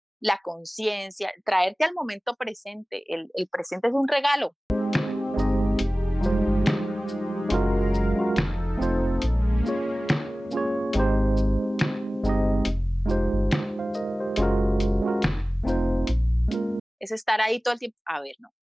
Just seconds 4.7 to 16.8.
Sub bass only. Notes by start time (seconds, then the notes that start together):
5.37 G1
5.80 F1
6.47 G1
7.51 F#1
8.37 F1
8.80 F1
9.23 A#1
10.95 G#1
12.23 G1
12.66 F1
13.33 G1
14.38 F#1
15.23 F1
15.65 F1
16.09 A#1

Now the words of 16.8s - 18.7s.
es estar ahí todo el tiempo. A ver, no,